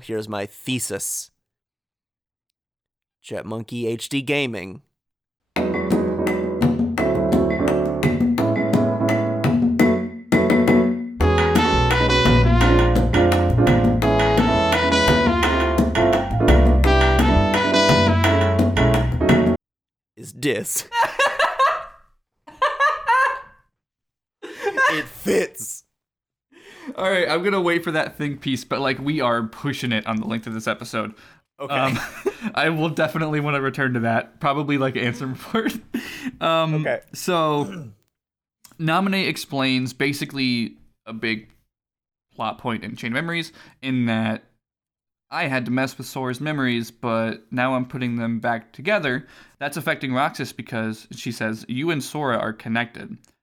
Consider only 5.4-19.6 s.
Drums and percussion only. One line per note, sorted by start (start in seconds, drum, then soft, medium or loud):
5.56 high bongo medium
5.56 high conga soft
5.73 high conga soft
5.73 claves medium
5.90 high bongo soft
5.90 high conga medium
6.08 high conga soft
6.27 high bongo medium
6.27 high conga soft
6.27 claves medium
6.44 high conga soft
6.61 high bongo medium
6.61 low bongo medium
6.61 high conga medium
6.79 high conga medium
6.97 high bongo medium
6.97 high conga soft
6.97 claves medium
7.14 high bongo soft
7.14 high conga soft
7.32 high bongo medium
7.32 high conga medium
7.50 high conga soft
7.50 claves medium
7.68 high bongo medium
7.68 high conga soft
7.86 high bongo soft
7.86 high conga soft
8.03 high bongo medium
8.03 low bongo medium
8.03 high conga medium
8.03 claves medium
8.20 high bongo soft
8.20 high conga medium
8.38 high bongo medium
8.38 high conga soft
8.56 high conga soft
8.56 claves medium
8.73 high bongo soft
8.73 high conga medium
8.91 high conga soft
9.08 high bongo medium
9.08 high conga soft
9.08 claves medium
9.27 high conga soft
9.44 high bongo medium
9.44 low bongo medium
9.44 high conga medium
9.62 high conga medium
9.79 high bongo medium
9.79 high conga loud
9.79 claves medium
10.32 high bongo medium
10.32 high conga medium
10.32 claves medium
10.50 high bongo medium
10.50 high conga medium
10.50 claves medium
10.68 high bongo medium
10.68 high conga medium
10.68 claves medium
11.21 high bongo medium
11.21 high conga soft
11.38 high conga soft
11.38 high timbale medium
11.38 claves medium
11.55 high bongo medium
11.55 high conga medium
11.55 high timbale medium
11.73 high conga soft
11.90 high bongo medium
11.90 high conga soft
11.90 high timbale medium
11.90 claves medium
12.08 high conga soft
12.25 high bongo medium
12.25 low bongo medium
12.25 high conga medium
12.25 high timbale medium
12.25 low timbale medium
12.43 high conga medium
12.60 high bongo medium
12.60 high conga soft
12.60 high timbale medium
12.60 claves medium
12.79 high bongo soft
12.79 high conga soft
12.79 high timbale medium
12.95 high bongo medium
12.95 high conga medium
13.13 high conga soft
13.13 high timbale medium
13.13 claves medium
13.31 high bongo medium
13.31 high conga soft
13.31 high timbale medium
13.49 high bongo soft
13.49 high conga soft
13.67 high bongo medium
13.67 low bongo medium
13.67 high conga medium
13.67 high timbale medium
13.67 claves medium
13.84 high bongo soft
13.84 high conga medium
14.02 high bongo medium
14.02 high conga soft
14.19 high conga soft
14.19 high timbale medium
14.19 claves medium
14.37 high bongo medium
14.37 high conga medium
14.37 high timbale medium
14.56 high conga soft
14.72 high bongo medium
14.72 high conga soft
14.72 high timbale medium
14.72 claves medium
14.91 high conga soft
15.08 high bongo medium
15.08 low bongo medium
15.08 high conga medium
15.08 high timbale medium
15.08 low timbale medium
15.25 high conga medium
15.42 high bongo medium
15.42 high conga soft
15.42 high timbale medium
15.42 claves medium
15.60 high bongo soft
15.60 high conga soft
15.60 high timbale medium
15.78 high bongo medium
15.78 high conga medium
15.95 high conga soft
15.95 high timbale medium
15.95 claves medium
16.13 high bongo medium
16.13 high conga soft
16.13 high timbale medium
16.31 high bongo soft
16.31 high conga soft
16.48 high bongo medium
16.48 low bongo medium
16.48 high conga medium
16.48 high timbale medium
16.48 claves medium
16.65 high bongo soft
16.65 high conga medium
16.83 high bongo medium
16.83 high conga soft
17.01 high conga soft
17.01 high timbale medium
17.01 claves medium
17.19 high bongo medium
17.19 high conga medium
17.19 high timbale medium
17.37 high conga soft
17.54 high bongo medium
17.54 high conga soft
17.54 high timbale medium
17.54 claves medium
17.72 high conga soft
17.89 high bongo medium
17.89 low bongo medium
17.89 high conga medium
17.89 high timbale medium
18.07 high conga medium
18.24 high bongo medium
18.24 high conga soft
18.24 high timbale medium
18.24 claves medium
18.41 high bongo soft
18.41 high conga soft
18.41 high timbale medium
18.59 high bongo soft
18.59 high conga medium
18.77 high conga soft
18.77 high timbale medium
18.77 claves medium
18.94 high bongo medium
18.94 high conga soft
18.94 high timbale medium
19.12 high bongo soft
19.12 high conga soft
19.29 high bongo medium
19.29 low bongo medium
19.29 high conga medium
19.29 high timbale medium
19.29 low timbale medium
19.29 claves medium
19.46 high bongo soft
19.46 high conga medium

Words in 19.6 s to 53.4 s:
is dis. it fits. All right, I'm gonna wait for that think piece, but like we are pushing it on the length of this episode. Okay. Um, I will definitely want to return to that, probably like Ansem report. um, Okay. So, Namine explains basically a big plot point in Chain of Memories in that I had to mess with Sora's memories, but now I'm putting them back together. That's affecting Roxas because she says you and Sora are connected.